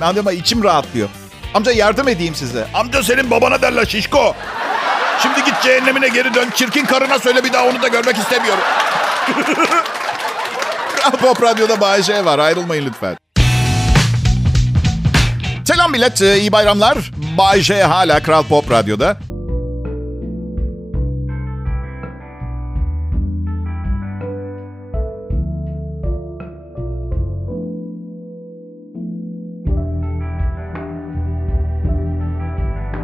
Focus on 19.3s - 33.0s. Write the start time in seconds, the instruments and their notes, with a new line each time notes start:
Already playing: fingered electric bass G1, fm electric piano F3 A3 B3 D4 E4 F4 B4 D5
19.48 fingered electric bass B1, fm electric piano D4 B4, kick, closed hi-hat
19.85 fm electric piano D4 A4, cross-stick, closed hi-hat
20.21 fm electric piano F3 A3 B3 E4, closed hi-hat
20.57 kick, closed hi-hat
20.94 fingered electric bass C2, fm electric piano D4 E4 B4, kick, closed hi-hat
21.29 clean electric guitar A4 C5, closed hi-hat
21.47 clean electric guitar A4
21.65 clean electric guitar E4 G4, kick, closed hi-hat
21.83 clean electric guitar C4 E4
22.03 cross-stick, closed hi-hat
22.20 clean electric guitar B3 D4
22.40 fingered electric bass B1, closed hi-hat
22.76 fingered electric bass D#2, kick, closed hi-hat
23.12 fingered electric bass E2, fm electric piano G3 B3 D4, kick, closed hi-hat
23.47 clean electric guitar A4, closed hi-hat
23.66 clean electric guitar E4 G4
23.84 fingered electric bass G2, clean electric guitar E4, kick, closed hi-hat
24.02 clean electric guitar B3 D4
24.21 fm electric piano D4 B4, cross-stick, closed hi-hat
24.58 closed hi-hat
24.94 fm electric piano A4 E5, kick, closed hi-hat
25.30 fingered electric bass D2, fm electric piano F3 B3 E4, kick, closed hi-hat
25.67 closed hi-hat
26.03 fm electric piano F4 D5, kick, closed hi-hat
26.40 cross-stick, closed hi-hat
26.75 fingered electric bass B1, fm electric piano F4 D5, closed hi-hat
27.11 fingered electric bass F#1, fm electric piano E4 C5, kick, closed hi-hat
27.48 fm electric piano F3 A3 B3 D4 E4 B4
28.95 fm electric piano F3 A3 B3 E4
29.65 fingered electric bass E1, fm electric piano E3 D4 G4, string section E3 G3 B3 G4 D5, kick, closed hi-hat
29.71 fm electric piano D5
29.77 fm electric piano E5
30.03 clean electric guitar A4, closed hi-hat
30.21 clean electric guitar E4 G4
30.39 clean electric guitar E4, kick, closed hi-hat
30.57 clean electric guitar B3 D4
30.73 fm electric piano E3 D4 G4, clap, closed hi-hat
30.79 fm electric piano E5
31.12 fingered electric bass E1, closed hi-hat
31.48 fingered electric bass D#1, kick, closed hi-hat
31.83 fingered electric bass E1, fm electric piano E3 D4 G4, kick, closed hi-hat
31.89 fm electric piano E5
32.21 clean electric guitar A4, closed hi-hat
32.40 clean electric guitar E4 G4
32.57 fingered electric bass G1, clean electric guitar E4, kick, closed hi-hat
32.76 clean electric guitar B3 D4
32.92 fm electric piano E3 D4 G4, clap, closed hi-hat
32.98 fm electric piano D5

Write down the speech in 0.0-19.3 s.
Ama içim rahatlıyor. Amca yardım edeyim size. Amca senin babana derler şişko. Şimdi git cehennemine geri dön. Çirkin karına söyle bir daha onu da görmek istemiyorum. Pop Radyo'da Bay J var. Ayrılmayın lütfen. Selam millet. Ee, iyi bayramlar. Bay J hala Kral Pop Radyo'da.